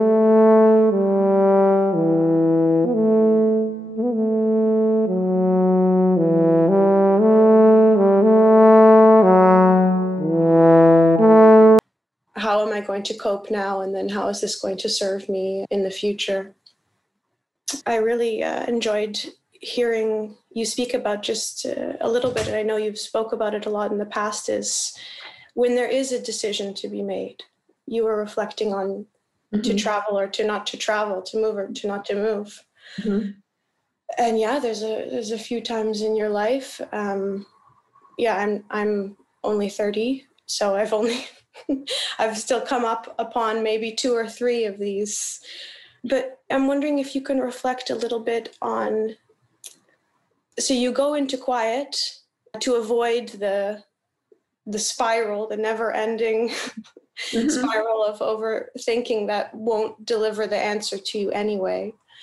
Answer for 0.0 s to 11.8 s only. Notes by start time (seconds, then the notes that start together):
Already playing: A3
0.92 G3
1.94 E3
2.86 B3
2.94 A3
3.97 A3
4.03 B3
4.14 A3
5.08 F#3
6.17 E3
6.69 G3
7.20 A3
7.97 G3
8.22 A3
9.23 F#3
10.21 E3
11.19 A3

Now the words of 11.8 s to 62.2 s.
how am I going to cope now, and then how is this going to serve me in the future? I really uh, enjoyed hearing you speak about just uh, a little bit, and I know you've spoke about it a lot in the past, is when there is a decision to be made, you are reflecting on mm-hmm. to travel or to not to travel, to move or to not to move. Mm-hmm. And yeah, there's a there's a few times in your life. Um, yeah, I'm I'm only 30, so I've only I've still come up upon maybe two or three of these. But I'm wondering if you can reflect a little bit on so you go into quiet to avoid the the spiral, the never-ending mm-hmm. spiral of overthinking that won't deliver the answer to you anyway.